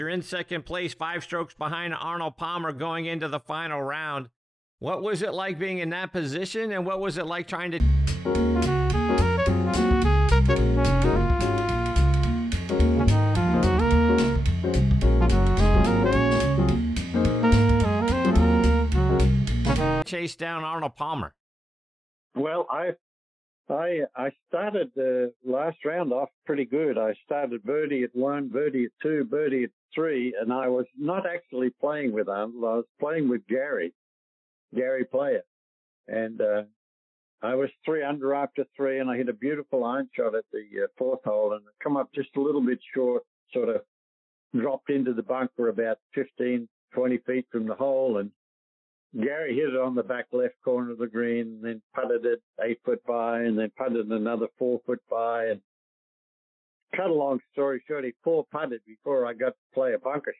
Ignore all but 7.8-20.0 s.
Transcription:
7.80 C#2
8.07 F2, hi-hat pedal, ride
8.25 G#3 C#4 F#4 A#4
8.35 D#2, ride
8.55 F4
8.62 C#2, hi-hat pedal, ride
8.67 F#4
8.90 D#2 G#4, ride
9.09 G#3 C#4 F#4 A#4
9.18 F2, hi-hat pedal, ride
9.22 A#4
9.38 C#5
9.46 F#2 F#3 C4 F4 G#4, ride
9.66 F4
9.73 D#2 F#4, snare, hi-hat pedal, ride
9.91 kick
10.02 C#2 G#4, ride
10.28 C2 A#4, hi-hat pedal, ride
10.45 G#3 C#4 F#4 A#4 C#5, ride
10.56 A#1, ride
10.77 C#4
10.84 F1, hi-hat pedal, ride
11.02 G#3 C#4 D#4 F#4 A#4, ride
11.13 F#1 F4
11.30 muted upright bass stroke, kick
11.39 G#1 G#3 C#4 F#4 C#5, hi-hat pedal, ride
11.58 ride
11.68 A#1, ride
11.86 ride
11.96 C#2, hi-hat pedal, ride
12.14 ride
12.23 D#2, ride
12.52 F2, hi-hat pedal, ride
12.69 G#3 C#4 F#4 A#4, ride
12.79 D#2, ride
12.97 C#3 C#4
13.07 G#2 D#3 D#4, hi-hat pedal, ride
13.34 F#2 F3 F4, ride
13.46 D#2
13.53 C#2 A#3 D#4 G#4 C5
13.61 F2 F#3 F#4, hi-hat pedal, ride
13.73 D#2
13.78 C#2 A#3 A#4, ride
13.91 D#2, ride
14.08 G#3 C#4 F#4 A#4
14.18 C#2, snare, hi-hat pedal, ride
14.35 kick
14.45 F2, ride
14.63 G#3 C#4 F#4 C5
14.74 C2, hi-hat pedal, ride
14.91 kick
15.01 A#1 G#3 C#4 F#4 A#4, ride
15.20 F3 F4
15.29 F#1 F#3 F#4, hi-hat pedal, ride
15.46 ride
15.57 F1 G#3 G#4, snare, ride
15.74 F#3 C4 F4 G#4, kick
15.84 G#1 A#3 A#4, hi-hat pedal, ride
16.03 G#3 C#4 F#4 C#5
16.12 A#1, ride
16.30 snare
16.40 C#2, hi-hat pedal, ride
16.58 F#3 C4 F4 G#4
16.68 D#2, ride
16.96 F2, hi-hat pedal, ride
17.14 A#3 D#4 G#4 C5
17.25 A#2, ride
17.42 A#3 A#4
17.52 G#2, snare, hi-hat pedal, ride
17.69 kick, ride
17.80 F#2 G#3, ride
17.85 G#4
18.00 A#3 A#4
18.08 F2 C4, hi-hat pedal, ride
18.12 C5
18.25 F#3 C4 F4 G#4, ride
18.31 A3 A4
18.35 D#2 A#3, ride
18.39 A#4
18.63 D2, hi-hat pedal, ride
18.92 C#2 F#3 F#4, ride
19.09 G#3 C#4 F#4 A#4
19.19 C2, hi-hat pedal, ride
19.47 A#1, ride
19.65 C#3, snare, ride
19.69 C#4
19.76 F1 D#3, hi-hat pedal, ride
19.80 D#4

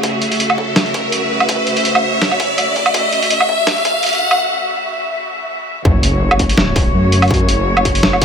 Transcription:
Already playing: C#3 A3 F#4, riser
0.03 E5, kick, closed hi-hat
0.22 closed hi-hat
0.32 open hi-hat
0.40 closed hi-hat
0.50 low woodblock
0.58 kick
0.76 snare, closed hi-hat
0.86 open hi-hat
0.94 kick, closed hi-hat
1.12 closed hi-hat
1.40 low woodblock
1.49 kick, closed hi-hat
1.67 closed hi-hat
1.77 open hi-hat
1.85 closed hi-hat
1.95 low woodblock
2.22 snare, closed hi-hat
2.31 low woodblock
2.40 kick, open hi-hat
2.58 closed hi-hat, low woodblock
2.76 kick, closed hi-hat
2.86 low woodblock
2.94 kick, closed hi-hat
3.12 closed hi-hat
3.22 open hi-hat
3.30 closed hi-hat
3.40 low woodblock
3.49 kick
3.67 snare, closed hi-hat
3.77 open hi-hat
3.85 kick, closed hi-hat
4.03 closed hi-hat
4.06 closed hi-hat
4.09 closed hi-hat
4.13 closed hi-hat
4.15 closed hi-hat
4.18 closed hi-hat
4.31 low woodblock
5.85 F#1 C#3 A3 F#4 C#5, kick, sub drop
6.03 closed hi-hat
6.31 low woodblock
6.39 kick, closed hi-hat
6.49 open hi-hat
6.58 snare
6.76 kick, open hi-hat
6.94 F#2
7.12 closed hi-hat
7.22 open hi-hat, low woodblock
7.28 kick, open hi-hat
7.34 open hi-hat
7.49 F#1, closed hi-hat
7.77 low woodblock
7.85 kick, closed hi-hat
7.95 open hi-hat
8.03 snare
8.13 low woodblock
8.22 kick, closed hi-hat

